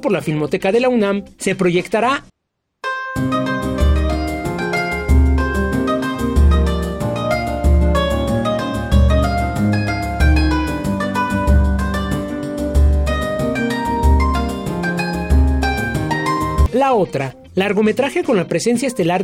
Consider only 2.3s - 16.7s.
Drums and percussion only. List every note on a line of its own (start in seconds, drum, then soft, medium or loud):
3.16 pandeiro medium
3.16 shaker medium
3.16 surdo medium
3.33 pandeiro soft
3.33 shaker soft
3.47 pandeiro medium
3.62 pandeiro medium
3.62 shaker medium
3.62 surdo soft
3.80 pandeiro medium
3.80 shaker medium
3.80 surdo medium
3.97 pandeiro soft
3.97 shaker soft
4.12 pandeiro medium
4.28 pandeiro medium
4.28 shaker medium
4.28 surdo soft
4.45 pandeiro medium
4.45 shaker medium
4.45 surdo medium
4.62 pandeiro soft
4.62 shaker soft
4.76 pandeiro medium
4.76 shaker medium
4.92 pandeiro medium
4.92 shaker medium
4.92 surdo soft
5.09 pandeiro medium
5.09 shaker medium
5.09 surdo medium
5.25 pandeiro soft
5.25 shaker soft
5.40 pandeiro medium
5.55 pandeiro medium
5.55 shaker medium
5.55 surdo soft
5.73 pandeiro medium
5.73 shaker medium
5.73 surdo medium
5.89 pandeiro soft
5.89 shaker soft
6.03 pandeiro medium
6.03 shaker medium
6.19 pandeiro medium
6.19 shaker medium
6.19 surdo soft
6.36 pandeiro medium
6.36 shaker medium
6.36 surdo loud
6.53 pandeiro soft
6.53 shaker soft
6.67 pandeiro medium
6.67 shaker medium
6.83 pandeiro medium
6.83 shaker medium
6.83 surdo soft
7.00 pandeiro medium
7.00 shaker medium
7.00 surdo medium
7.17 pandeiro soft
7.17 shaker soft
7.32 pandeiro medium
7.32 shaker medium
7.32 surdo soft
7.47 pandeiro medium
7.47 shaker medium
7.47 surdo soft
7.64 pandeiro medium
7.64 shaker medium
7.64 surdo medium
7.81 pandeiro soft
7.81 shaker soft
7.96 pandeiro medium
7.96 shaker medium
8.10 pandeiro medium
8.10 shaker medium
8.10 surdo soft
8.28 pandeiro medium
8.28 shaker medium
8.28 surdo medium
8.45 pandeiro soft
8.45 shaker soft
8.59 pandeiro medium
8.74 pandeiro medium
8.74 shaker medium
8.74 surdo soft
8.92 pandeiro medium
8.92 shaker medium
8.92 surdo loud
9.09 pandeiro soft
9.09 shaker soft
9.23 pandeiro medium
9.23 shaker medium
9.38 pandeiro medium
9.38 shaker medium
9.38 surdo soft
9.56 pandeiro medium
9.56 shaker medium
9.56 surdo medium
9.72 pandeiro soft
9.72 shaker soft
9.87 pandeiro medium
9.87 surdo soft
10.02 pandeiro medium
10.02 shaker medium
10.02 surdo soft
10.20 pandeiro medium
10.20 shaker medium
10.20 surdo medium
10.37 pandeiro soft
10.37 shaker soft
10.51 pandeiro medium
10.67 pandeiro medium
10.67 shaker medium
10.67 surdo soft
10.84 pandeiro medium
10.84 shaker medium
10.84 surdo medium
11.01 pandeiro soft
11.01 shaker soft
11.15 pandeiro soft
11.15 shaker medium
11.30 pandeiro medium
11.30 shaker medium
11.30 surdo soft
11.47 pandeiro medium
11.47 shaker medium
11.47 surdo medium
11.64 pandeiro soft
11.64 shaker soft
11.79 pandeiro soft
11.79 shaker medium
11.94 pandeiro medium
11.94 shaker medium
11.94 surdo soft
12.11 pandeiro medium
12.11 shaker medium
12.11 surdo medium
12.28 pandeiro soft
12.28 shaker soft
12.43 pandeiro soft
12.58 pandeiro medium
12.58 shaker medium
12.58 surdo soft
12.75 pandeiro medium
12.75 shaker medium
12.75 surdo medium
12.93 pandeiro soft
12.93 shaker soft
13.06 pandeiro medium
13.06 shaker medium
13.22 pandeiro medium
13.22 shaker medium
13.22 surdo soft
13.39 pandeiro medium
13.39 shaker medium
13.39 surdo medium
13.56 pandeiro soft
13.56 shaker soft
13.70 pandeiro soft
13.70 shaker medium
13.85 pandeiro medium
13.85 shaker medium
13.85 surdo soft
14.03 pandeiro medium
14.03 shaker medium
14.03 surdo medium
14.20 pandeiro soft
14.20 shaker soft
14.34 pandeiro soft
14.34 shaker medium
14.49 pandeiro medium
14.49 shaker medium
14.49 surdo soft
14.66 pandeiro medium
14.66 shaker medium
14.66 surdo medium
14.83 pandeiro soft
14.83 shaker soft
14.98 pandeiro medium
14.98 shaker medium
15.13 pandeiro medium
15.13 shaker medium
15.13 surdo soft
15.30 pandeiro medium
15.30 shaker medium
15.30 surdo medium
15.47 pandeiro soft
15.47 shaker soft
15.62 pandeiro medium
15.62 shaker medium
15.77 pandeiro medium
15.77 shaker medium
15.77 surdo soft
15.95 pandeiro medium
15.95 shaker medium
15.95 surdo medium
16.11 pandeiro soft
16.11 shaker soft
16.26 pandeiro medium
16.26 shaker medium
16.41 pandeiro medium
16.41 shaker medium
16.41 surdo soft
16.58 pandeiro medium
16.58 shaker medium
16.58 surdo medium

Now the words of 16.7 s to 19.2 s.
La Otra, largometraje con la presencia estelar